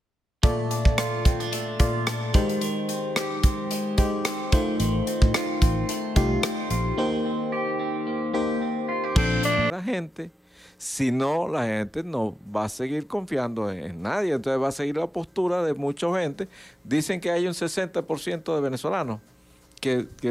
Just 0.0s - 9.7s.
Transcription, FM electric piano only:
0, 0, Header, 1, 2, 480
1, 0, Start_track
1, 0, Key_signature, -2, "major"
1, 0, Tempo, 545455
1, 381, Time_signature, 4, 2, 24, 8
1, 8537, End_track
2, 0, Start_track
2, 0, Title_t, "FM electric piano"
2, 0, Program_c, 0, 5
2, 378, Note_on_c, 0, 46, 71
2, 381, Note_on_c, 0, 65, 63
2, 385, Note_on_c, 0, 69, 66
2, 388, Note_on_c, 0, 74, 80
2, 521, Control_c, 0, 64, 127
2, 981, Note_off_c, 0, 46, 0
2, 982, Note_off_c, 0, 65, 0
2, 984, Note_off_c, 0, 69, 0
2, 986, Note_off_c, 0, 74, 0
2, 1578, Note_on_c, 0, 46, 69
2, 1582, Note_on_c, 0, 65, 58
2, 1585, Note_on_c, 0, 69, 59
2, 1589, Note_on_c, 0, 74, 75
2, 2026, Note_off_c, 0, 46, 0
2, 2028, Note_off_c, 0, 65, 0
2, 2030, Note_off_c, 0, 69, 0
2, 2031, Note_off_c, 0, 74, 0
2, 2057, Note_on_c, 0, 56, 73
2, 2061, Note_on_c, 0, 63, 71
2, 2065, Note_on_c, 0, 67, 68
2, 2067, Note_on_c, 0, 72, 82
2, 2074, Control_c, 0, 64, 0
2, 2248, Control_c, 0, 64, 127
2, 2832, Note_off_c, 0, 56, 0
2, 2834, Note_off_c, 0, 63, 0
2, 2836, Note_off_c, 0, 67, 0
2, 2837, Note_off_c, 0, 72, 0
2, 3498, Note_on_c, 0, 56, 68
2, 3501, Note_on_c, 0, 63, 62
2, 3505, Note_on_c, 0, 67, 64
2, 3508, Note_on_c, 0, 72, 73
2, 3946, Note_off_c, 0, 56, 0
2, 3947, Note_off_c, 0, 63, 0
2, 3950, Note_off_c, 0, 67, 0
2, 3951, Note_off_c, 0, 72, 0
2, 3978, Note_on_c, 0, 57, 79
2, 3981, Note_on_c, 0, 63, 71
2, 3986, Note_on_c, 0, 65, 70
2, 3989, Note_on_c, 0, 72, 83
2, 3992, Control_c, 0, 64, 0
2, 4161, Control_c, 0, 64, 127
2, 4753, Note_off_c, 0, 57, 0
2, 4754, Note_off_c, 0, 63, 0
2, 4756, Note_off_c, 0, 65, 0
2, 4758, Note_off_c, 0, 72, 0
2, 5418, Note_on_c, 0, 57, 72
2, 5422, Note_on_c, 0, 63, 66
2, 5425, Note_on_c, 0, 65, 63
2, 5429, Note_on_c, 0, 67, 80
2, 5866, Note_off_c, 0, 57, 0
2, 5868, Note_off_c, 0, 63, 0
2, 5870, Note_off_c, 0, 65, 0
2, 5871, Note_off_c, 0, 67, 0
2, 6138, Note_on_c, 0, 58, 79
2, 6141, Note_on_c, 0, 63, 70
2, 6145, Note_on_c, 0, 67, 69
2, 6148, Note_on_c, 0, 72, 80
2, 6151, Control_c, 0, 64, 0
2, 6325, Control_c, 0, 64, 127
2, 6741, Note_off_c, 0, 58, 0
2, 6742, Note_off_c, 0, 63, 0
2, 6744, Note_off_c, 0, 67, 0
2, 6746, Note_off_c, 0, 72, 0
2, 7335, Note_on_c, 0, 58, 73
2, 7339, Note_on_c, 0, 63, 64
2, 7342, Note_on_c, 0, 67, 65
2, 7346, Note_on_c, 0, 72, 78
2, 7784, Note_off_c, 0, 58, 0
2, 7786, Note_off_c, 0, 63, 0
2, 7788, Note_off_c, 0, 67, 0
2, 7790, Note_off_c, 0, 72, 0
2, 8057, Note_on_c, 0, 53, 66
2, 8060, Note_on_c, 0, 46, 62
2, 8064, Note_on_c, 0, 62, 62
2, 8067, Note_on_c, 0, 69, 70
2, 8074, Control_c, 0, 64, 0
2, 8210, Control_c, 0, 64, 127
2, 8537, Note_off_c, 0, 46, 0
2, 8537, Note_off_c, 0, 53, 0
2, 8537, Note_off_c, 0, 62, 0
2, 8537, Note_off_c, 0, 69, 0
2, 8537, End_track
0, 0, End_of_file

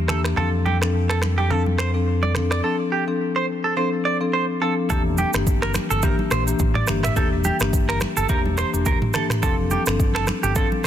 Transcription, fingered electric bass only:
0, 0, Header, 1, 2, 480
1, 0, Start_track
1, 0, Tempo, 566038
1, 316, Time_signature, 4, 2, 24, 8
1, 9210, End_track
2, 0, Start_track
2, 0, Title_t, "Fingered electric bass"
2, 0, Program_c, 0, 33
2, 0, Note_on_c, 0, 40, 84
2, 282, Note_off_c, 0, 40, 0
2, 316, Note_on_c, 0, 41, 84
2, 2202, Note_off_c, 0, 41, 0
2, 4156, Note_on_c, 0, 28, 113
2, 4431, Note_off_c, 0, 28, 0
2, 4528, Note_on_c, 0, 31, 83
2, 4883, Note_off_c, 0, 31, 0
2, 5008, Note_on_c, 0, 31, 83
2, 5185, Note_off_c, 0, 31, 0
2, 5356, Note_on_c, 0, 34, 91
2, 5533, Note_off_c, 0, 34, 0
2, 5594, Note_on_c, 0, 33, 89
2, 5772, Note_off_c, 0, 33, 0
2, 5835, Note_on_c, 0, 31, 85
2, 6013, Note_off_c, 0, 31, 0
2, 6075, Note_on_c, 0, 28, 107
2, 6351, Note_off_c, 0, 28, 0
2, 6446, Note_on_c, 0, 31, 79
2, 6802, Note_off_c, 0, 31, 0
2, 6927, Note_on_c, 0, 31, 83
2, 7007, Note_off_c, 0, 31, 0
2, 7033, Note_on_c, 0, 28, 100
2, 7310, Note_off_c, 0, 28, 0
2, 7407, Note_on_c, 0, 28, 81
2, 7585, Note_off_c, 0, 28, 0
2, 7996, Note_on_c, 0, 29, 100
2, 8271, Note_off_c, 0, 29, 0
2, 8368, Note_on_c, 0, 31, 82
2, 8723, Note_off_c, 0, 31, 0
2, 8848, Note_on_c, 0, 31, 86
2, 9026, Note_off_c, 0, 31, 0
2, 9210, End_track
0, 0, End_of_file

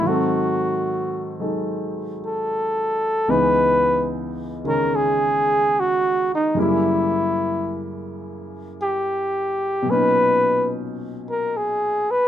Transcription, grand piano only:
0, 0, Header, 1, 2, 480
1, 0, Start_track
1, 0, Key_signature, 5, "minor"
1, 0, Tempo, 818554
1, 11, Time_signature, 4, 2, 24, 8
1, 4331, Tempo, 829876
1, 7158, End_track
2, 0, Start_track
2, 0, Title_t, "Grand piano"
2, 0, Program_c, 0, 0
2, 0, Control_c, 0, 64, 127
2, 0, Note_on_c, 0, 44, 46
2, 8, Note_on_c, 0, 51, 46
2, 18, Control_c, 0, 64, 0
2, 25, Note_on_c, 0, 54, 41
2, 38, Note_on_c, 0, 60, 40
2, 53, Note_on_c, 0, 69, 51
2, 105, Control_c, 0, 64, 127
2, 811, Note_off_c, 0, 54, 0
2, 819, Note_on_c, 0, 54, 35
2, 824, Note_off_c, 0, 69, 0
2, 824, Note_on_c, 0, 56, 34
2, 829, Note_on_c, 0, 63, 30
2, 833, Note_on_c, 0, 69, 36
2, 1916, Note_off_c, 0, 44, 0
2, 1924, Note_off_c, 0, 63, 0
2, 1925, Note_off_c, 0, 51, 0
2, 1925, Note_on_c, 0, 37, 45
2, 1925, Note_on_c, 0, 49, 43
2, 1926, Note_on_c, 0, 52, 42
2, 1926, Note_on_c, 0, 59, 43
2, 1927, Note_off_c, 0, 54, 0
2, 1929, Note_off_c, 0, 56, 0
2, 1933, Note_off_c, 0, 69, 0
2, 1933, Control_c, 0, 64, 0
2, 1933, Note_on_c, 0, 63, 49
2, 1940, Note_off_c, 0, 60, 0
2, 2051, Control_c, 0, 64, 127
2, 2715, Note_off_c, 0, 49, 0
2, 2723, Note_on_c, 0, 49, 36
2, 2733, Note_on_c, 0, 51, 34
2, 2738, Note_on_c, 0, 56, 34
2, 2744, Note_on_c, 0, 61, 40
2, 3840, Note_off_c, 0, 49, 0
2, 3840, Note_on_c, 0, 42, 48
2, 3847, Note_off_c, 0, 37, 0
2, 3847, Note_off_c, 0, 51, 0
2, 3848, Note_off_c, 0, 52, 0
2, 3848, Note_off_c, 0, 59, 0
2, 3849, Note_on_c, 0, 49, 39
2, 3850, Note_off_c, 0, 56, 0
2, 3851, Note_off_c, 0, 63, 0
2, 3853, Note_off_c, 0, 61, 0
2, 3855, Control_c, 0, 64, 0
2, 3857, Note_on_c, 0, 55, 42
2, 3862, Note_on_c, 0, 58, 39
2, 3869, Note_on_c, 0, 64, 49
2, 3951, Control_c, 0, 64, 127
2, 5742, Note_on_c, 0, 47, 42
2, 5758, Note_on_c, 0, 54, 36
2, 5769, Note_off_c, 0, 42, 0
2, 5774, Note_off_c, 0, 49, 0
2, 5774, Note_on_c, 0, 46, 38
2, 5777, Note_off_c, 0, 55, 0
2, 5780, Note_off_c, 0, 58, 0
2, 5780, Control_c, 0, 64, 0
2, 5784, Note_off_c, 0, 64, 0
2, 5788, Note_on_c, 0, 61, 41
2, 5804, Note_on_c, 0, 63, 47
2, 5873, Control_c, 0, 64, 127
2, 7158, Note_off_c, 0, 46, 0
2, 7158, Note_off_c, 0, 47, 0
2, 7158, Note_off_c, 0, 54, 0
2, 7158, Note_off_c, 0, 61, 0
2, 7158, Note_off_c, 0, 63, 0
2, 7158, End_track
0, 0, End_of_file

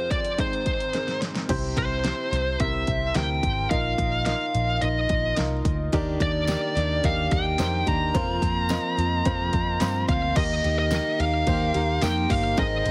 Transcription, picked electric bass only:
0, 0, Header, 1, 2, 480
1, 0, Start_track
1, 0, Tempo, 554529
1, 1291, Time_signature, 4, 2, 24, 8
1, 11169, End_track
2, 0, Start_track
2, 0, Title_t, "Picked electric bass"
2, 0, Program_c, 0, 34
2, 1293, Note_on_c, 0, 36, 78
2, 1489, Note_off_c, 0, 36, 0
2, 1528, Note_on_c, 0, 36, 88
2, 1825, Note_off_c, 0, 36, 0
2, 2011, Note_on_c, 0, 36, 84
2, 2208, Note_off_c, 0, 36, 0
2, 2251, Note_on_c, 0, 36, 83
2, 2448, Note_off_c, 0, 36, 0
2, 2490, Note_on_c, 0, 36, 79
2, 2688, Note_off_c, 0, 36, 0
2, 2733, Note_on_c, 0, 38, 90
2, 2929, Note_off_c, 0, 38, 0
2, 2970, Note_on_c, 0, 32, 75
2, 3168, Note_off_c, 0, 32, 0
2, 3211, Note_on_c, 0, 34, 88
2, 3408, Note_off_c, 0, 34, 0
2, 3450, Note_on_c, 0, 34, 95
2, 3746, Note_off_c, 0, 34, 0
2, 3937, Note_on_c, 0, 34, 87
2, 4132, Note_off_c, 0, 34, 0
2, 4175, Note_on_c, 0, 34, 93
2, 4370, Note_off_c, 0, 34, 0
2, 4412, Note_on_c, 0, 34, 95
2, 4609, Note_off_c, 0, 34, 0
2, 4658, Note_on_c, 0, 36, 81
2, 4852, Note_off_c, 0, 36, 0
2, 4890, Note_on_c, 0, 38, 79
2, 5088, Note_off_c, 0, 38, 0
2, 5133, Note_on_c, 0, 39, 86
2, 5329, Note_off_c, 0, 39, 0
2, 5368, Note_on_c, 0, 39, 89
2, 5665, Note_off_c, 0, 39, 0
2, 5855, Note_on_c, 0, 39, 93
2, 6051, Note_off_c, 0, 39, 0
2, 6093, Note_on_c, 0, 39, 97
2, 6290, Note_off_c, 0, 39, 0
2, 6333, Note_on_c, 0, 39, 93
2, 6529, Note_off_c, 0, 39, 0
2, 6574, Note_on_c, 0, 41, 75
2, 6770, Note_off_c, 0, 41, 0
2, 6814, Note_on_c, 0, 39, 80
2, 7010, Note_off_c, 0, 39, 0
2, 7052, Note_on_c, 0, 41, 90
2, 7249, Note_off_c, 0, 41, 0
2, 7291, Note_on_c, 0, 41, 92
2, 7587, Note_off_c, 0, 41, 0
2, 7775, Note_on_c, 0, 41, 96
2, 7970, Note_off_c, 0, 41, 0
2, 8013, Note_on_c, 0, 41, 90
2, 8209, Note_off_c, 0, 41, 0
2, 8252, Note_on_c, 0, 41, 91
2, 8449, Note_off_c, 0, 41, 0
2, 8495, Note_on_c, 0, 43, 79
2, 8690, Note_off_c, 0, 43, 0
2, 8730, Note_on_c, 0, 38, 83
2, 8928, Note_off_c, 0, 38, 0
2, 8970, Note_on_c, 0, 39, 103
2, 9167, Note_off_c, 0, 39, 0
2, 9216, Note_on_c, 0, 39, 95
2, 9509, Note_off_c, 0, 39, 0
2, 9694, Note_on_c, 0, 39, 94
2, 9890, Note_off_c, 0, 39, 0
2, 9929, Note_on_c, 0, 39, 105
2, 10126, Note_off_c, 0, 39, 0
2, 10169, Note_on_c, 0, 39, 96
2, 10366, Note_off_c, 0, 39, 0
2, 10413, Note_on_c, 0, 41, 86
2, 10608, Note_off_c, 0, 41, 0
2, 10649, Note_on_c, 0, 31, 87
2, 10846, Note_off_c, 0, 31, 0
2, 10888, Note_on_c, 0, 32, 102
2, 11085, Note_off_c, 0, 32, 0
2, 11129, Note_on_c, 0, 32, 97
2, 11169, Note_off_c, 0, 32, 0
2, 11169, End_track
0, 0, End_of_file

